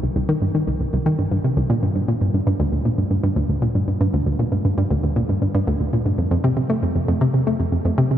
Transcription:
X:1
M:4/4
L:1/16
Q:1/4=117
K:Gm
V:1 name="Synth arpeggio sound" clef=bass
C,, C,, E, G,, E, C,, C,, C,, E, G,, G,, C, C,, B,, G,, G,, | B,, G,, G,, G,, D,, D,, B,, G,, G,, G,, D,, D,, B,, G,, G,, G,, | D,, D,, B,, G,, G,, G,, D,, D,, B,, G,, G,, G,, D,, D,, B,, G,, | F,, F,, C, C, A, F,, F,, F,, C, C, A, F,, F,, F,, C, C, |]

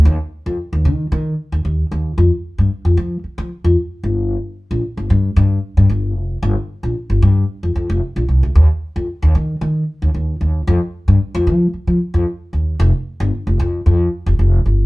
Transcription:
X:1
M:4/4
L:1/16
Q:1/4=113
K:Gm
V:1 name="Upright bass" clef=bass
E,, z2 F,, z E,, E,2 E,2 z E,, E,,2 E,,2 | F,, z2 G,, z F,, F,2 z F, z F,, z2 G,,,2- | G,,, z2 B,,, z G,,, G,,2 G,,2 z G,, G,,,2 F,,,2 | G,,, z2 B,,, z G,,, G,,2 z F,, F,, F,,, z B,,, C,, D,, |
E,, z2 F,, z E,, E,2 E,2 z E,, E,,2 E,,2 | F,, z2 G,, z F,, F,2 z F, z F,, z2 E,,2 | F,,, z2 G,,, z F,,, F,,2 F,,2 z F,,, F,,,2 G,,,2 |]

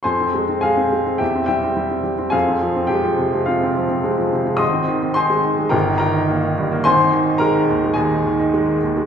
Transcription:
X:1
M:4/4
L:1/16
Q:1/4=106
K:Fm
V:1 name="Grand piano"
[cac']4 [Afa]4 [G=eg]2 [Geg]6 | [Afa]4 [Gg]4 [Fcf]6 z2 | [ec'e']4 [cac']4 [Bgb]2 [Bgb]6 | [cac']4 [Bb]4 [Aea]6 z2 |]
V:2 name="Grand piano" clef=bass
F,, C A, C A, C A, C =E,, C G, C G, C G, C | F,, C F, C A, F, C, A, C, C F, C A, F, C, A, | A,,, C E, C E A, E, A, G,,, E E, E B, E, G,, B, | A,,, E E, E A, E, E,, A, E,, E E, E A, E, E,, A, |]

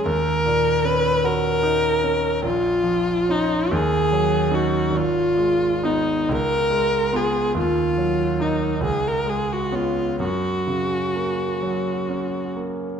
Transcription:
X:1
M:6/8
L:1/16
Q:3/8=47
K:D#m
V:1 name="Viola"
A4 B2 A6 | E4 D2 G4 F2 | E4 D2 A4 G2 | E4 D2 G A G F E2 |
F8- F2 z2 |]
V:2 name="Grand piano"
D,,2 A,,2 C2 F2 D2 C2 | A,,,2 E,2 [CE]2 D,,2 F,2 [CD]2 | G,,,2 G,2 [B,D]2 C,,2 G,2 [B,E]2 | D,,2 F,2 [A,D]2 C,,2 G,2 [B,C]2 |
F,,2 C,2 A,2 F,2 C2 A,2 |]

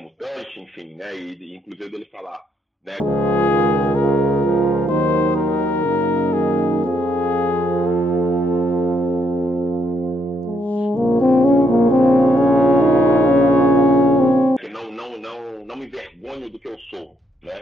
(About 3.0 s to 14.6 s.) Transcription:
X:1
M:4/4
L:1/16
Q:1/4=64
K:Bbm
V:1 name="Flugelhorn"
A4 B4 c2 B4 A2 | A4 =A8 z4 | d16 |]
V:2 name="French horn section"
F4 F4 E4 E4 | F12- F2 z2 | F16 |]
V:3 name="Euphonium"
A,8 G,4 B,4 | C12- C2 A,2 | B, C D B, C2 D2 E2 D4 C2 |]
V:4 name="Trombone" clef=bass
F,2 E,2 D,2 F,2 E,4 D,2 E,2 | F,12- F,2 z2 | D,16 |]
V:5 name="Tuba" clef=bass
D,,8 E,,4 G,,4 | F,,12- F,,2 z2 | B,,,16 |]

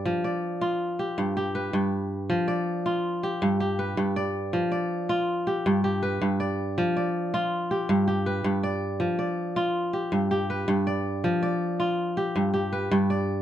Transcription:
X:1
M:12/8
L:1/8
Q:3/8=107
K:Ddor
V:1 name="Kora"
d d3 z G2 G B3 z | z d3 z G2 G B2 d2- | d d3 z G2 G B2 d2- | d d3 z G2 G B2 d2- |
d d3 z G2 G B2 d2- | d d3 z G2 G B2 d2 |]
V:2 name="Kora" clef=bass
F,2 z F2 z G,,2 z G,,2 z | F,2 z F2 z G,,2 z G,,2 z | F,2 z F2 z G,,2 z G,,2 z | F,2 z F2 z G,,2 z G,,2 z |
F,2 z F2 z G,,2 z G,,2 z | F,2 z F2 z G,,2 z G,,2 z |]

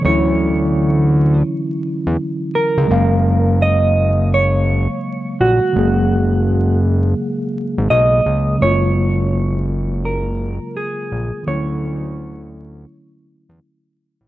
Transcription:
X:1
M:4/4
L:1/16
Q:"Swing 16ths" 1/4=84
K:F#
V:1 name="Clean electric guitar"
c8 z6 A2- | A4 d4 c6 F2- | F6 z6 d4 | c8 A4 G4 |
c6 z8 z2 |]
V:2 name="Tine electric piano" clef=bass
[=D,=E,F,C=E]16 | [C,F,G,A,e]16 | [C,F,G,A,G]16 | [C,F,G,A,E]16 |
[=D,E,F,=A,C=E]16 |]
V:3 name="Analog synth bass" clef=bass
=D,,8 z3 =E,, z3 C,, | F,,,8- F,,,3 z3 A,,, z | F,,,8 z3 G,,, B,,,2 C,,2 | F,,,8- F,,,3 z3 A,,, z |
=D,,8 z3 =E,, z3 =A,,, |]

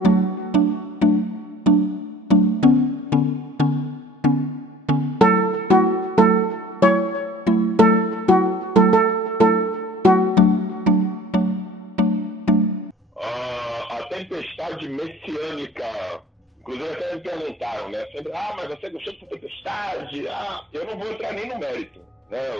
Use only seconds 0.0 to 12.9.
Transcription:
X:1
M:4/4
L:1/16
Q:1/4=93
K:F#m
V:1 name="Steel pan"
z16 | z16 | A2 z F z2 A z3 c z4 z | A2 z F z2 A A z2 A z3 F z |
z16 |]
V:2 name="Synth pluck"
[F,A,D] z2 [F,A,D] z2 [F,A,D] z3 [F,A,D] z3 [F,A,D] z | [D,B,C] z2 [D,B,C] z2 [D,B,C] z3 [D,B,C] z3 [D,B,C] z | [F,A,E] z2 [F,A,E] z2 [F,A,E] z3 [F,A,E] z3 [F,A,E] z | [F,A,E] z2 [F,A,E] z2 [F,A,E] z3 [F,A,E] z3 [F,A,E] z |
[F,A,D] z2 [F,A,D] z2 [F,A,D] z3 [F,A,D] z2 [F,A,D] z2 |]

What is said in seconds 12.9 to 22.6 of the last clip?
Uh, a tempestade messiânica, inclusive até me perguntaram, né? Sempre, ah, mas você gostou dessa tempestade? Ah, eu não vou entrar nem no mérito. Né?